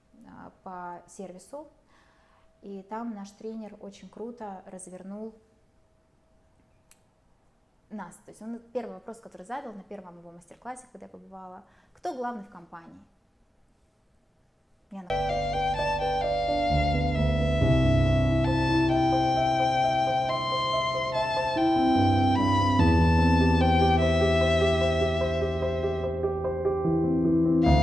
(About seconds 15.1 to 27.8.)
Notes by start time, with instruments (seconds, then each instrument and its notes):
Already playing: grand piano G1 B4 D5
15.10 violin G5
15.29 grand piano D5, violin F5
15.53 grand piano B4, violin G5
15.76 grand piano D5, violin A5
16.01 grand piano B4, violin G5
16.22 grand piano D5, violin F5
16.48 grand piano D4
16.69 grand piano D2
16.94 grand piano B3
17.15 grand piano D2, violin E5
17.40 grand piano B3
17.61 grand piano C2
17.83 grand piano G2
18.05 grand piano C4
18.26 grand piano E4
18.45 grand piano C5, violin A5
18.69 grand piano E4
18.89 grand piano E5, violin G5
19.12 grand piano C5
19.36 grand piano E5
19.60 grand piano C5
19.84 grand piano E5
20.07 grand piano C5
20.29 grand piano E5, violin C6
20.52 grand piano C5
20.73 grand piano E5
20.95 grand piano C5
21.14 grand piano E5, violin A5
21.36 grand piano C5
21.56 grand piano E4, violin G5
21.76 grand piano C4
21.95 grand piano G2
22.17 grand piano C4
22.36 grand piano G2, violin B5
22.59 grand piano C4
22.79 grand piano E2, violin A5
22.99 grand piano E3
23.18 grand piano C4
23.41 grand piano G4
23.61 grand piano C5, violin G5
23.81 grand piano G4
24.00 grand piano C5, violin E5
24.21 grand piano G4
24.41 grand piano C5
24.61 grand piano G4
24.81 grand piano C5
25.01 grand piano G4
25.21 grand piano C5
25.41 grand piano G4
25.62 grand piano C5
25.83 grand piano G4
26.03 grand piano C5
26.23 grand piano G4
26.44 grand piano C5
26.65 grand piano G4
26.85 grand piano E3
27.04 grand piano C4
27.25 grand piano E3
27.45 grand piano C4
27.63 grand piano D2, violin F5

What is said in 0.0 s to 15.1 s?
а, по сервису, и там наш тренер очень круто развернул нас. То есть он первый вопрос, который задал на первом его мастер-классе, когда я побывала, кто главный в компании? Яна,